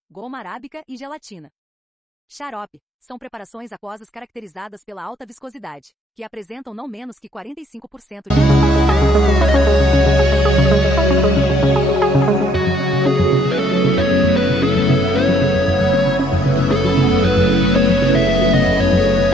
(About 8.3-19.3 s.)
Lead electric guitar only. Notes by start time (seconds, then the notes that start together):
8.37 E4
8.89 G#4
9.32 F#4
9.41 C#5
9.48 D#5
9.56 C#5
12.54 F#4
13.06 G#4
13.51 B4
13.59 A4
13.98 C#5
14.37 B4
14.63 A4
15.15 C#5
16.71 A4
17.24 B4
17.76 C#5
18.15 E5
18.54 D#5
18.80 C#5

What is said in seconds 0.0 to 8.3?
goma arábica e gelatina. Xarope. São preparações aquosas caracterizadas pela alta viscosidade, que apresentam não menos que 45%